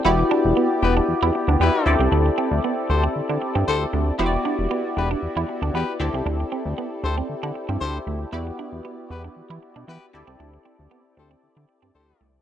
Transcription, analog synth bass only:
\new Staff \with { instrumentName = "Analog synth bass" } { \clef bass \time 4/4 \key d \mixolydian \tempo 4 = 116 e,,8 r16 e,,16 r8 e,,8 e,16 e,16 r16 d,16 e,16 r16 d,16 c,16 | d,8 r16 d,16 r8 d,8 d16 d16 r16 g,16 d,8 d,8 | e,,8 r16 e,,16 r8 e,,8 e,16 e,16 r16 d,16 e,16 r16 d,16 c,16 | d,8 r16 d,16 r8 d,8 d16 d16 r16 g,16 d,8 d,8 |
e,8 r16 e,16 r8 e,8 e16 e16 r16 b,16 e16 r16 d,16 c,16 | d,8 r16 d,16 r8 d,8 d16 d16 r16 g,16 d,8 c,8 | }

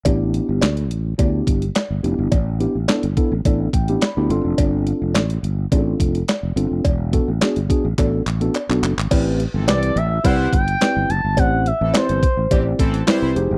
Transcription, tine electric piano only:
\new Staff \with { instrumentName = "Tine electric piano" } { \time 4/4 \key a \minor \tempo 4 = 106 << { r1 | r2 r8 g''8 b''8 c'''8 | r1 | r1 |
\key a \dorian r1 | r1 | } \\ { <b d' e' g'>4 r4 <b d' e' g'>8. r8. <b d' e' g'>8 | r8 <b d' e' g'>16 r16 <b d' e' a'>16 r16 <b d' e' a'>16 r16 <b d' e' a'>8 r16 <b d' e' g'>16 r16 <b d' e' g'>16 <c' d' f' a'>8~ | <c' d' f' a'>4 r4 <c' d' f' gis' a'>8. r8. <c' d' f' a'>8 | r8 <b d' fis' a'>16 r16 <b d' fis' gis'>16 r16 <b d' fis' gis'>16 r16 <b d' fis' a'>8 r16 <b d' fis' a'>16 r16 <b d' fis' a'>8 r16 |
<c' e' g' b'>8 r8 <c' e' g' b'>8 r8 <c' e' g' b'>8 r8 <c' e' g' b'>8 r8 | <c' e' g' c''>8 r8 <c' e' g' b'>8 r8 <c' e' g' d''>8 r8 <c' e' g' b'>8 <ees' g' aes' c''>8 | } >> }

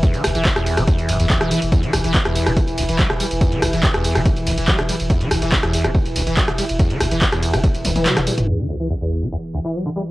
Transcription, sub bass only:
\new Staff \with { instrumentName = "Sub bass" } { \clef bass \time 4/4 \key e \minor \tempo 4 = 142 r16 e,,16 e,,16 e,,16 r16 e,,16 r16 e,,16 r16 e,,16 e,,16 e,,16 r16 e,,16 r16 e,,16 | r16 e,,16 e,,16 e,,16 r16 e,,16 r16 e,,16 r16 e,,16 e,,16 e,,16 r16 e,,16 r16 e,,16 | r16 e,,16 e,,16 e,,16 r16 e,,16 r16 e,,16 r16 e,,16 e,,16 e,,16 r16 e,,16 r16 e,,16 | r16 e,,16 e,,16 e,,16 r16 e,,16 r16 e,,16 r16 e,,16 e,,16 e,,16 r16 e,,16 r16 e,,16 |
r16 e,,16 e,,16 e,,16 r16 e,,16 r16 e,,16 r16 e,,16 e,,16 e,,16 r16 e,,16 r16 e,,16 | r1 | }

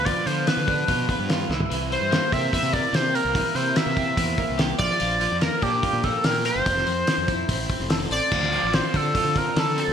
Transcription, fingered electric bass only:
\new Staff \with { instrumentName = "Fingered electric bass" } { \clef bass \time 4/4 \key d \minor \tempo 4 = 145 d,16 r16 d8 r16 d8. b,8 r16 g,8. c,16 r16 | c,8. g,8 r16 c8 r16 c8 r16 c8. c,16~ | c,16 r16 c8 r16 c8. e,8 r16 c,8. bes,,16 r16 | bes,,8. f,8 r16 bes,8 r16 bes,8 r16 bes,8. fis,,16 |
f,,8 f,8 r16 f,8. a,,8 r16 f,,8. a,,16 r16 | d,8. a,,8 r16 d8 r16 d8 r16 d8. d,16 | }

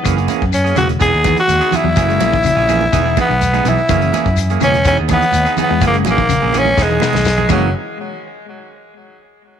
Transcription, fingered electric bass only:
\new Staff \with { instrumentName = "Fingered electric bass" } { \clef bass \time 4/4 \key fis \mixolydian \tempo 4 = 125 fis,,8 r16 fis,8. e,,8 e,,16 dis,8 r16 dis,16 r8 e,16 | fis,,8 ais,,8. ais,,8. e,,8 r16 b,,8. b,,16 r16 | fis,,8 r16 fis,8. e,,8 e,,16 dis,8 r16 dis,16 r8 e,16 | fis,,8 ais,,8. ais,,8. e,,8 r16 b,,8. fis,,8 |
r1 | }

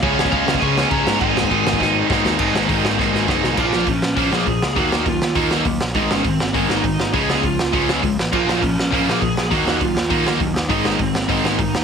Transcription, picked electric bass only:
\new Staff \with { instrumentName = "Picked electric bass" } { \clef bass \time 4/4 \key aes \mixolydian \tempo 4 = 202 des,8 des,8 des,8 des,8 des,4 des,8 aes,8 | aes,,8 aes,,8 aes,,8 aes,,8 aes,,4 aes,,8 ees,8 | aes,,8 aes,,8 aes,,8 aes,,8 aes,,8 aes,,8 ges,,8 c,8 | bes,,8 bes,,8 bes,,8 bes,,8 bes,,8 bes,,8 bes,,8 des,8 |
ees,8 ees,8 ees,8 ees,8 ees,8 ees,8 ees,8 bes,,8 | aes,,8 aes,,8 aes,,8 aes,,8 aes,,8 aes,,8 aes,,8 aes,,8 | des,8 des,8 des,8 des,8 des,8 des,8 des,8 a,,8 | bes,,8 bes,,8 bes,,8 bes,,8 bes,,8 bes,,8 bes,,8 bes,,8 |
ees,8 ees,8 ees,8 ees,8 ees,8 ees,8 ees,8 ees,8 | aes,,8 aes,,8 aes,,8 aes,,8 aes,,8 aes,,8 aes,,8 ees,8 | }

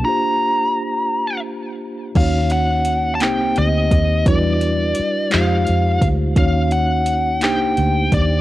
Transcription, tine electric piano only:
\new Staff \with { instrumentName = "Tine electric piano" } { \time 6/8 \key c \major \tempo 4. = 57 <bes d' f' g' c''>2. | <bes des' ees' ges' des''>4. <bes c' ees' g' c''>4. | <fis g d' e' fis' b'>4. <aes ees' f' g' c''>4. | <bes des' ees' ges' des''>4. <bes d' ees' g' c''>4. | }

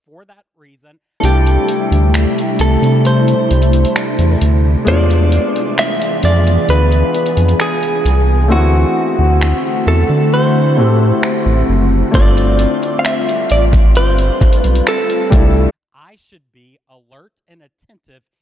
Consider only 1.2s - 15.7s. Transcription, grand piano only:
\new Staff \with { instrumentName = "Grand piano" } { \time 4/4 \key g \mixolydian \tempo 4 = 66 <g a d' e'>2.~ <g a d' e'>8 r8 | <gis b d' f'>1 | <a c' e' fis'>2~ <a c' e' fis'>8 <a c' e' g' a'>4. | <a c' d' f'>2.~ <a c' d' f'>8 <g a d' e'>8 | }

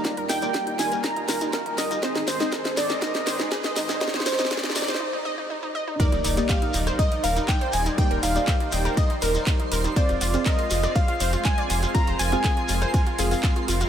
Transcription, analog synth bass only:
\new Staff \with { instrumentName = "Analog synth bass" } { \clef bass \time 4/4 \key ees \major \tempo 4 = 121 r16 ees,,16 ees,,16 r8. ees,,16 r8. ees,,16 r8. ees,,16 r16 | r16 aes,,16 aes,,16 r8. aes,,16 r8. aes,,16 r8. aes,,16 r16 | r16 aes,,16 aes,,16 r8. aes,,16 r2 r16 | r16 ees,,16 ees,,16 r8. ees,,16 r8. ees,,16 r8. ees,,16 r16 |
r16 ees,,16 ees,,16 r8. ees,,16 r8. ees,,16 r8. ees,,16 r16 | r16 f,,16 f,,16 r8. f,,16 r8. f,,16 r8. f,,16 r16 | r16 f,,16 f,,16 r8. f,,16 r8. f,,16 r8. f,,16 r16 | }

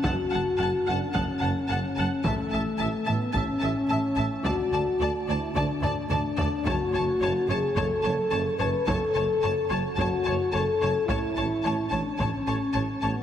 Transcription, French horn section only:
\new Staff \with { instrumentName = "French horn section" } { \time 4/4 \key fis \minor \tempo 4 = 109 fis'4. d'8 cis'4 cis'4 | a4. b8 cis'2 | fis'4. e'8 d'4 d'4 | fis'4. gis'8 a'4. b'8 |
a'4. fis'8 fis'4 a'4 | e'4. d'8 cis'4. b8 | }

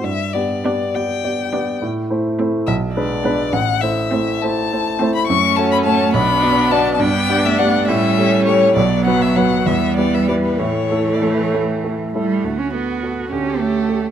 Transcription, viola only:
\new Staff \with { instrumentName = "Viola" } { \time 6/8 \key a \dorian \tempo 4. = 68 r4 d'8 r4 d'8 | r4 c'8 r4 b8 | r4 c'8 r4 c'8 | \key a \mixolydian cis'4. d'4. |
d'4. cis'4. | b4. b4. | a2~ a8 r8 | fis'4. g'4. | }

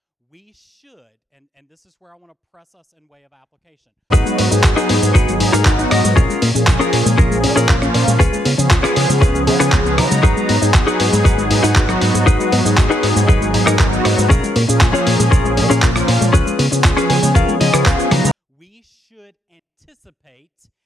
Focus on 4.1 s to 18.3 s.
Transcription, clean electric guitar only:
\new Staff \with { instrumentName = "Clean electric guitar" } { \time 4/4 \key gis \dorian \tempo 4 = 118 << { r2. fis''8 dis''8 | r1 | r1 | r1 |
r1 | r1 | r4. gis''8 eis''8 dis''8 eis''4 | } \\ { <dis' fis' gis' b'>8 r8. <dis' fis' gis' b'>16 r8 <dis' fis' gis' b'>8 r16 <dis' fis' gis' ais'>16 r4 | <cis' eis' gis' ais'>8 r8. <cis' eis' gis' ais'>16 r8 <cis' eis' gis' ais'>8 r16 <cis' eis' gis' ais'>16 r4 | <cis' eis' gis' b'>8 r8. <cis' eis' gis' b'>16 r8 <cis' eis' gis' b'>8 r16 <cis' eis' gis' b'>16 r4 | <dis' fis' gis' b'>8 r8. <dis' fis' gis' b'>16 r8 <dis' fis' gis' b'>8 r16 <dis' fis' gis' b'>16 r4 |
<dis' fis' gis' b'>8 r8. <dis' fis' gis' b'>16 r8 <dis' fis' gis' b'>8 r16 <dis' fis' gis' ais'>16 r4 | <cis' eis' gis' ais'>8 r8. <cis' eis' gis' cis''>16 r8 <cis' eis' gis' ais'>8 r16 <cis' eis' gis' ais'>16 r4 | <cis' eis' gis' b'>8 r8. <cis' eis' gis' b'>16 r8 <cis' eis' gis' ais'>8 r16 <cis' eis' gis' b'>16 r4 | } >> }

